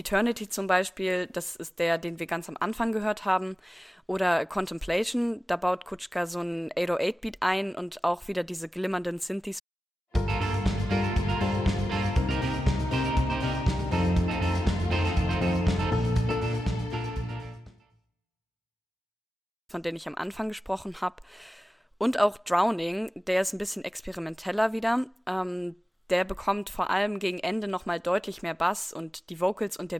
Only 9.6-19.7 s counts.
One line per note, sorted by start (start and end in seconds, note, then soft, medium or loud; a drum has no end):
10.14 10.31 G1 loud
10.14 12.14 A#2 medium
10.14 10.65 G3 medium
10.14 12.14 A#3 medium
10.14 12.14 F4 medium
10.14 10.65 F4 medium
10.14 10.65 A4 medium
10.14 10.65 A#4 medium
10.14 muted clean electric guitar stroke soft
10.14 kick loud
10.14 closed hi-hat medium
10.28 10.39 A#3 medium
10.28 10.39 F4 medium
10.28 10.40 A4 medium
10.28 closed hi-hat soft
10.40 10.57 G2 loud
10.40 10.55 A#3 medium
10.40 10.53 F4 medium
10.40 10.52 A4 medium
10.40 open hi-hat medium
10.53 muted clean electric guitar stroke soft
10.53 closed hi-hat medium
10.65 10.82 G1 medium
10.65 muted clean electric guitar stroke soft
10.65 kick loud
10.65 snare loud
10.78 muted clean electric guitar stroke soft
10.78 closed hi-hat soft
10.90 11.07 G2 medium
10.90 11.24 G3 medium
10.90 11.04 A#3 medium
10.90 11.03 F4 medium
10.90 11.24 F4 medium
10.90 11.25 A4 medium
10.90 11.02 A#4 medium
10.90 11.25 A#4 medium
10.90 open hi-hat medium
11.03 11.14 A#3 medium
11.03 11.15 F4 medium
11.03 11.15 A4 medium
11.03 closed hi-hat medium
11.15 11.33 G1 loud
11.15 muted clean electric guitar stroke soft
11.15 kick loud
11.15 closed hi-hat medium
11.29 11.38 A#3 medium
11.29 11.39 F4 medium
11.29 11.41 A#4 medium
11.29 closed hi-hat soft
11.39 11.57 G2 medium
11.39 11.91 G3 medium
11.39 11.55 A#3 medium
11.39 11.54 F4 medium
11.39 11.91 F4 medium
11.39 11.52 A4 medium
11.39 11.91 A4 medium
11.39 11.91 C5 medium
11.39 open hi-hat medium
11.54 muted clean electric guitar stroke soft
11.54 closed hi-hat soft
11.64 11.83 G1 medium
11.64 muted clean electric guitar stroke soft
11.64 kick loud
11.64 snare loud
11.78 muted clean electric guitar stroke soft
11.78 closed hi-hat medium
11.90 12.08 G2 medium
11.90 12.09 A#3 medium
11.90 12.04 F4 medium
11.90 12.02 A4 medium
11.90 open hi-hat medium
12.03 muted clean electric guitar stroke soft
12.03 closed hi-hat soft
12.16 12.33 C2 loud
12.16 12.25 C3 medium
12.16 13.91 C3 medium
12.16 13.90 A#3 medium
12.16 12.25 C4 medium
12.16 12.25 D#4 medium
12.16 13.90 D#4 medium
12.16 12.25 A#4 medium
12.16 muted clean electric guitar stroke soft
12.16 kick loud
12.16 closed hi-hat medium
12.28 12.69 C3 medium
12.28 12.70 C4 medium
12.28 12.70 D#4 medium
12.28 12.40 D#4 medium
12.28 12.41 G4 medium
12.28 12.42 A#4 medium
12.28 12.71 A#4 medium
12.28 closed hi-hat soft
12.41 12.59 C3 loud
12.41 12.56 D#4 medium
12.41 12.55 G4 medium
12.41 12.54 A#4 medium
12.41 open hi-hat medium
12.54 muted clean electric guitar stroke soft
12.54 closed hi-hat medium
12.66 12.83 C2 loud
12.66 muted clean electric guitar stroke soft
12.66 kick loud
12.66 snare loud
12.79 muted clean electric guitar stroke soft
12.79 closed hi-hat soft
12.91 13.57 C3 medium
12.91 13.09 C3 medium
12.91 13.58 C4 medium
12.91 13.06 D#4 medium
12.91 13.42 D#4 medium
12.91 13.06 G4 medium
12.91 13.42 A#4 medium
12.91 13.05 C5 medium
12.91 open hi-hat medium
13.05 13.16 D#4 soft
13.05 13.17 G4 medium
13.05 13.18 A#4 medium
13.05 closed hi-hat medium
13.17 13.33 C2 loud
13.17 muted clean electric guitar stroke soft
13.17 kick loud
13.17 closed hi-hat medium
13.30 13.41 D#4 medium
13.30 13.42 G4 medium
13.30 13.44 C5 medium
13.30 closed hi-hat soft
13.40 13.59 C3 medium
13.40 13.56 D#4 medium
13.40 13.55 G4 medium
13.40 13.54 A#4 medium
13.40 13.66 D5 soft
13.40 13.66 G5 medium
13.40 open hi-hat medium
13.55 muted clean electric guitar stroke soft
13.55 closed hi-hat soft
13.66 13.83 C2 medium
13.66 14.15 D4 medium
13.66 14.15 G4 medium
13.66 kick loud
13.66 snare loud
13.79 muted clean electric guitar stroke soft
13.79 closed hi-hat soft
13.91 14.25 F2 loud
13.91 15.90 D#3 medium
13.91 14.72 F3 medium
13.91 15.90 A3 medium
13.91 14.10 C4 medium
13.91 14.72 C4 medium
13.91 14.04 D#4 medium
13.91 14.73 D#4 medium
13.91 15.90 F4 medium
13.91 14.03 A4 medium
13.91 14.73 A4 medium
13.91 open hi-hat medium
14.04 muted clean electric guitar stroke soft
14.04 closed hi-hat soft
14.16 muted clean electric guitar stroke soft
14.16 kick loud
14.16 closed hi-hat medium
14.28 14.39 C4 medium
14.28 14.39 D#4 medium
14.28 14.41 A4 medium
14.28 closed hi-hat soft
14.40 14.58 F2 loud
14.40 14.56 C4 medium
14.40 14.54 D#4 medium
14.40 14.52 A4 medium
14.40 open hi-hat medium
14.53 muted clean electric guitar stroke soft
14.53 closed hi-hat medium
14.65 14.83 F1 medium
14.65 muted clean electric guitar stroke soft
14.65 kick loud
14.65 snare loud
14.79 muted clean electric guitar stroke soft
14.79 closed hi-hat soft
14.90 15.08 F2 loud
14.90 15.25 F3 medium
14.90 15.05 C4 medium
14.90 15.25 C4 medium
14.90 15.04 D#4 medium
14.90 15.26 D#4 medium
14.90 15.26 A4 medium
14.90 15.04 C5 medium
14.90 open hi-hat medium
15.04 15.15 C4 medium
15.04 15.15 D#4 medium
15.04 15.16 A4 medium
15.04 snare soft
15.04 closed hi-hat medium
15.16 15.34 F1 loud
15.16 muted clean electric guitar stroke soft
15.16 kick loud
15.16 closed hi-hat medium
15.29 15.40 C4 medium
15.29 15.40 D#4 medium
15.29 15.42 C5 medium
15.29 closed hi-hat soft
15.41 15.58 F2 medium
15.41 15.91 F3 medium
15.41 15.56 C4 medium
15.41 15.91 C4 medium
15.41 15.54 D#4 medium
15.41 15.91 D#4 medium
15.41 15.53 A4 medium
15.41 15.91 A4 medium
15.41 open hi-hat medium
15.54 muted clean electric guitar stroke soft
15.54 closed hi-hat soft
15.66 15.83 F1 loud
15.66 muted clean electric guitar stroke soft
15.66 kick loud
15.66 snare loud
15.79 15.91 C4 medium
15.79 15.92 D#4 medium
15.79 15.92 A4 medium
15.79 closed hi-hat soft
15.91 16.25 A#1 medium
15.91 16.22 A#2 medium
15.91 18.15 D3 medium
15.91 16.22 A#3 medium
15.91 18.15 A#3 medium
15.91 16.22 D4 medium
15.91 18.15 A4 medium
15.91 16.23 A4 loud
15.91 muted clean electric guitar stroke soft
15.91 open hi-hat medium
16.05 muted clean electric guitar stroke soft
16.05 closed hi-hat soft
16.16 muted clean electric guitar stroke soft
16.16 kick loud
16.16 closed hi-hat medium
16.29 16.70 A#2 medium
16.29 16.70 A#3 medium
16.29 16.40 A#3 medium
16.29 16.71 D4 medium
16.29 16.41 D4 medium
16.29 16.42 A4 medium
16.29 16.71 A4 medium
16.29 closed hi-hat soft
16.41 16.59 A#2 medium
16.41 16.56 A#3 medium
16.41 16.54 D4 medium
16.41 16.53 A4 medium
16.41 open hi-hat medium
16.54 muted clean electric guitar stroke soft
16.54 closed hi-hat medium
16.66 16.83 A#1 loud
16.66 muted clean electric guitar stroke soft
16.66 kick loud
16.66 snare loud
16.79 muted clean electric guitar stroke soft
16.79 closed hi-hat soft
16.90 17.09 A#2 medium
16.90 17.59 A#2 medium
16.90 17.05 A#3 medium
16.90 17.59 A#3 medium
16.90 17.04 D4 medium
16.90 17.59 D4 medium
16.90 17.04 A#4 medium
16.90 open hi-hat medium
16.94 17.59 A4 medium
17.04 17.15 A#3 medium
17.04 17.16 D4 medium
17.04 17.17 A4 medium
17.04 closed hi-hat medium
17.16 17.25 A#1 loud
17.16 muted clean electric guitar stroke soft
17.16 kick medium
17.16 closed hi-hat medium
17.29 17.38 A#2 medium
17.29 17.39 A#3 medium
17.29 17.40 D4 medium
17.29 17.42 A#4 medium
17.29 closed hi-hat soft
17.40 17.51 A#1 medium
17.40 17.56 A#3 medium
17.40 17.54 D4 medium
17.40 17.53 A4 medium
17.40 open hi-hat medium
17.54 17.63 A#2 medium
17.54 muted clean electric guitar stroke soft
17.54 closed hi-hat soft
17.66 17.83 A#2 loud
17.66 muted clean electric guitar stroke soft
17.66 kick loud
17.66 snare loud
17.78 17.91 D4 medium
17.78 17.92 A4 medium
17.78 closed hi-hat soft
17.82 17.90 A#3 medium
17.90 18.08 A1 medium
17.90 muted clean electric guitar stroke soft
17.90 open hi-hat medium
18.03 muted clean electric guitar stroke soft
18.03 closed hi-hat soft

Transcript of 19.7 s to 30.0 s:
von denen ich am Anfang gesprochen habe. Und auch Drowning, der ist ein bisschen experimenteller wieder. Ähm, der bekommt vor allem gegen Ende nochmal deutlich mehr Bass und die Vocals und der